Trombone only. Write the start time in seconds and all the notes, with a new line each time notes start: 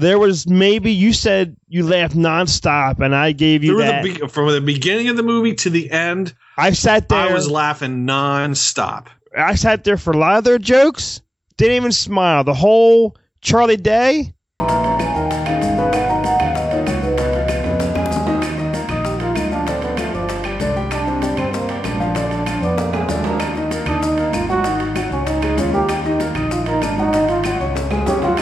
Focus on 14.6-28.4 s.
Already playing: E3
14.99 E3
15.14 D#3
15.45 C#3
15.77 C#3
15.92 D#3
16.07 F#3
16.24 D#3
16.40 C#3
16.56 B2
16.71 A#2
17.03 G#2
17.18 B2
19.05 G4
19.21 F4
19.37 D#4
19.52 D4
19.68 C4
19.83 B3
19.99 A3
20.14 F3
20.92 D4
21.39 C4
21.53 A#3
21.84 D4
22.16 D4
22.63 B3
22.79 A#3
23.10 D4
23.87 D4
24.03 D#4
24.34 F4
24.49 F#4
25.12 C#4
25.27 D#4
25.59 F4
25.74 G4
26.51 F4
26.67 D#4
26.83 D4
26.98 D#4
27.29 F4
28.07 G4
28.23 F4